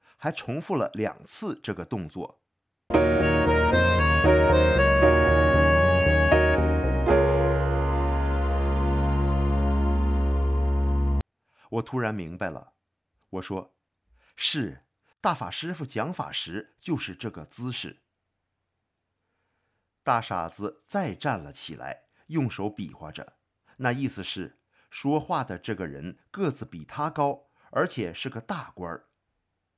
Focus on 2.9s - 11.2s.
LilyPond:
<<
  \new Staff \with { instrumentName = "Accordion" } { \time 4/4 \key des \major \tempo 4 = 115 r8 des''8 bes'8 c''8 des''8 bes'8 c''8 des''8~ | des''2. r4 | r1 | r1 | }
  \new Staff \with { instrumentName = "Grand piano" } { \time 4/4 \key des \major <ees' ges' bes' des''>2 r8 <ees' ges' bes' des''>4. | <ees' ges' bes' des''>2 r8 <ees' ges' bes' ees''>4. | <f' aes' bes' des''>1~ | <f' aes' bes' des''>1 | }
  \new Staff \with { instrumentName = "Grand piano" } { \clef bass \time 4/4 \key des \major bes,4. r2 r8 | bes,4. r2 r8 | des,1~ | des,1 | }
  \new Staff \with { instrumentName = "String section" } { \time 4/4 \key des \major << { ees'1 | des'1 | <des aes bes f'>1~ | <des aes bes f'>1 | } \\ { <des ges bes>1~ | <des ges bes>1 | r1 | r1 | } >> }
  \new Staff \with { instrumentName = "Analog synth bass" } { \clef bass \time 4/4 \key des \major ees,8 ees,8 ees,8 f,8 ees,8 ees,8 ees,8 des,8 | ees,8 ees,8 ees,8 f,8 ees,8 ees,8 ees,8 c,8 | des,1~ | des,1 | }
>>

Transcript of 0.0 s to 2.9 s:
还重复了两次这个动作。